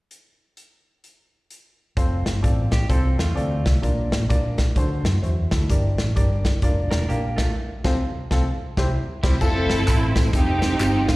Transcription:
0.11 closed hi-hat
0.57 closed hi-hat
1.04 closed hi-hat
1.50 closed hi-hat
1.97 F1 C4 F4 A4 C5, kick, closed hi-hat
2.26 G1, snare, closed hi-hat
2.43 A1 C4 F4 A4 D5, kick, closed hi-hat
2.72 G4, kick, snare, closed hi-hat
2.89 C2 C4 F4 A4 C5, kick, closed hi-hat
3.19 E2 A3 F4, snare, closed hi-hat
3.35 D2 C4 F4 A4 D5, closed hi-hat
3.66 C2, kick, snare, closed hi-hat
3.82 A#1 A#2 D4 F4 A#4 D5, kick, closed hi-hat
4.12 A1, snare, closed hi-hat
4.29 A#1 D4 F4 A#4 D5, kick, closed hi-hat
4.58 kick, snare, closed hi-hat
4.76 D2 D3 D4 F#4 A4 C5, kick, closed hi-hat
5.05 F#2, snare, closed hi-hat
5.23 E2 F#4 C5 E5, closed hi-hat
5.51 D2 E4 A4, kick, snare, closed hi-hat
5.70 G1 G2 D4 G4 A#4 D5, kick, closed hi-hat
5.98 A1, snare, closed hi-hat
6.15 G1 D4 G4 A#4 D5, kick, closed hi-hat
6.45 kick, snare, closed hi-hat
6.62 F1 D4 F4 A#4 D5, kick, closed hi-hat
6.91 E1 D4 A#4, snare, closed hi-hat
7.09 A#1 A#3 D4 F4 G4 A#4 F5, closed hi-hat
7.36 A3 F4, kick, snare, closed hi-hat
7.84 C2 C3 C4 F4 A4 C5, kick, snare, crash
8.31 C2 C4 F4 A4, kick, snare
8.77 C2 C3 C4 E4 G4 C5, kick, snare
9.23 C2 G3 C4 E4 G4 C5, kick, snare, crash
9.41 F1 C4 E4 F4 A4, kick, crash, tambourine
9.70 G1, snare, closed hi-hat, tambourine
9.88 A1 C4 E4 F4 A4, kick, clap, closed hi-hat, tambourine
10.15 kick, snare, closed hi-hat, tambourine
10.33 F1 C4 D#4 F4 G4 A4, kick, closed hi-hat, tambourine
10.62 snare, closed hi-hat, tambourine
10.80 G1 C4 D#4 F4 G4, clap, closed hi-hat, tambourine
11.07 A1 F4, kick, snare, closed hi-hat, tambourine

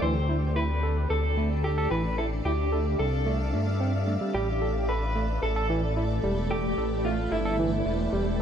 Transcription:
Already playing: C4 A4 D5 G5
0.02 D2 E3 D4 C5
0.29 E4
0.56 E4 B4
0.83 A4
1.10 D2 A4
1.23 E5
1.37 A3
1.64 G4 A4
1.73 F5
1.78 A4
1.91 A1 E3 B4
2.18 E4 A4
2.45 D2 E4 G4
2.72 A4
2.99 C2 A4
3.26 A3
3.53 G2 A3
3.80 C4
4.08 A3
4.21 G3
4.35 A1 G3 A3 G4
4.40 A4
4.62 A4 B4
4.89 A4 B4
5.16 A3
5.43 A1 A4
5.56 A4
5.70 E3 C5
5.97 E4
6.23 E1 G3 G5
6.51 G4 A4
6.78 A1 A4
7.05 A3 F4
7.32 G1 E4 A4
7.45 A4
7.59 E3
7.86 E1 E4
8.13 E1 G3

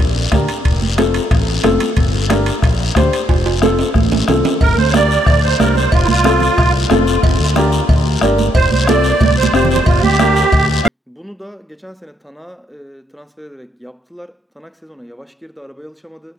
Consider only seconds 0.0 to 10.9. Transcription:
0.00 A#1, high conga, long guiro
0.32 D2 D4 G4 A#4, bombo low, bombo rim, high conga, high timbale, short guiro
0.48 high timbale, short guiro
0.65 F1, bombo low, high conga, high timbale, long guiro
0.82 high conga
0.98 C4 F4 A4, bombo rim, high conga, high timbale, short guiro
1.14 high timbale, short guiro
1.31 A1, bombo low, bombo rim, high conga, high timbale, long guiro
1.64 F1 C4 F4 A4, bombo rim, high conga, high timbale, low timbale, short guiro
1.80 high conga, high timbale, short guiro
1.97 G1, bombo low, high conga, high timbale, long guiro
2.29 D4 G4 A#4, bombo rim, high conga, high timbale, short guiro
2.46 high timbale, short guiro
2.62 A#1, bombo low, bombo rim, high conga, high timbale, long guiro
2.95 D2 D4 G4 C5, bombo low, bombo rim, high conga, high timbale, short guiro
3.13 high timbale, short guiro
3.29 F1, bombo low, high conga, high timbale, long guiro
3.46 high timbale
3.62 C4 F4 A4, bombo rim, high conga, short guiro
3.79 low timbale, short guiro
3.94 A1, bombo low, bombo rim, high conga, long guiro
4.12 high conga, low timbale
4.28 C2 C4 F4 A4, bombo rim, low conga, low timbale, short guiro
4.45 low conga, low timbale, short guiro
4.61 G1 A#4, bombo low, cowbell, high conga, long guiro
4.77 D2 C5, high conga
4.91 D4 C#5, bombo rim, high conga
4.95 G4 A#4 D5, short guiro
5.11 short guiro
5.26 D2, bombo low, bombo rim, cowbell, high conga, long guiro
5.44 C5
5.60 C2 D4 G4 A#4, bombo rim, high conga, short guiro
5.76 C5, high conga, short guiro
5.92 F1 F4, bombo low, cowbell, high conga, long guiro
6.05 C2 E4, high conga
6.09 F4
6.24 C4 F4 A4, bombo rim, high conga, short guiro
6.40 low conga, short guiro
6.58 C2, bombo low, bombo rim, cowbell, high conga, long guiro
6.90 F1 C4 F4 A4, bombo rim, high conga, low conga, low timbale, short guiro
7.07 short guiro
7.23 G1, bombo low, cowbell, high conga, long guiro
7.40 D2
7.56 D4 G4 A#4, bombo rim, high conga, short guiro
7.72 short guiro
7.89 D2, bombo low, cowbell, high conga, long guiro
8.21 G1 D4 G4 A#4, bombo rim, high conga, short guiro
8.38 high conga, short guiro
8.54 F1 C5, bombo low, cowbell, high conga, long guiro
8.72 C2 C5, high conga
8.84 C#5, bombo rim
8.88 C4 F4 A4 D5, high conga, short guiro
9.04 short guiro
9.21 C2, bombo low, cowbell, high conga, long guiro
9.37 C5
9.43 high conga
9.53 F1 C4 F4 G4 C5, bombo rim, short guiro
9.65 low conga
9.70 C5, short guiro
9.76 low conga
9.86 G1 F4, bombo low, cowbell, high conga, long guiro
9.98 F#4
10.03 D2 G4, high conga
10.19 D4 G4 A#4, bombo rim, high conga, short guiro
10.36 short guiro
10.52 D2, bombo low, cowbell, high conga, long guiro
10.84 D4 F5

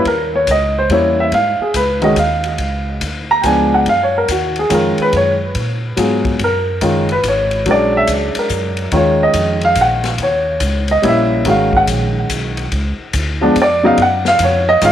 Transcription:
0.05 D#2 A#4, kick, ride
0.35 C#5
0.47 C#2 D#5, kick, hi-hat pedal, ride
0.78 C5
0.89 E2 G3 A#3 C#4 E4 C#5, kick, ride
1.20 E5
1.32 G#2 F5, kick, ride
1.59 G#4, muted upright bass stroke
1.74 C#2 B4, kick, hi-hat pedal, ride
2.02 D#3 G#3 C#4 F#4 D#5, ride
2.16 D#2 F5, kick, hi-hat pedal, ride
2.44 ride
2.58 C#2, kick, ride
3.01 D2, kick, hi-hat pedal, ride
3.31 A#5
3.42 C#2 F3 G#3 B3 D4 G5, kick, hi-hat pedal, ride
3.46 G#5
3.74 F#5
3.86 F#2 F5, kick, ride
4.03 C#5
4.18 A#4
4.28 D#2 F#4, kick, hi-hat pedal, ride
4.56 G#4, ride
4.70 F2 D#3 G#3 C#4 F4, kick, hi-hat pedal, ride
4.74 A#4
4.98 B4, muted upright bass stroke, ride
5.13 F#2 C#5, kick, ride
5.55 A#2, kick, ride
5.97 G#2 F#3 B3 F4 G#4, kick, hi-hat pedal, ride
6.25 kick, ride
6.39 F#2, kick, ride
6.44 A#4
6.81 F#1 D#3 G#3 C#4 F4, kick, hi-hat pedal, ride
7.09 B4, ride
7.23 G#1, kick, hi-hat pedal, ride
7.28 C#5
7.51 ride
7.66 A#1 F#3 G#3 C#4 D4, kick, ride
7.71 D5
7.97 E5
8.07 C#2, kick, hi-hat pedal, ride
8.35 muted upright bass stroke, ride
8.39 A#4
8.49 F#2, kick, hi-hat pedal
8.77 ride
8.92 D#2 D#3 G#3 C#4 F4, kick, ride
8.97 C#5
9.23 D#5
9.34 F2, kick, hi-hat pedal, ride
9.61 F5, ride
9.75 A#1, kick, hi-hat pedal, ride
9.81 F#5
10.04 snare, ride
10.18 D#2, kick, ride
10.23 C#5
10.60 C#2, kick, hi-hat pedal, ride
10.88 D#5, ride
11.02 A#1 G3 A#3 C#4 E4, kick, ride
11.08 E5
11.45 G#1 D#3 G#3 C#4 F#4, kick, ride
11.50 F5
11.73 F#5, kick
11.87 A#1, kick, hi-hat pedal, ride
12.29 B1, kick, hi-hat pedal, ride
12.57 ride
12.72 C#2, kick, ride
12.99 muted upright bass stroke
13.13 D2, kick, hi-hat pedal, ride
13.41 F3 G#3 B3 D4
13.56 F2, kick, ride
13.62 D5
13.83 C#3 F#3 B3 D#4 F5
13.97 F#2, kick, ride
14.02 F#5
14.25 F5, snare
14.39 F2, kick, hi-hat pedal, ride
14.44 C#5
14.69 D#5
14.81 G#2 D#3 G#3 C#4 F4 F5, kick, hi-hat pedal, ride

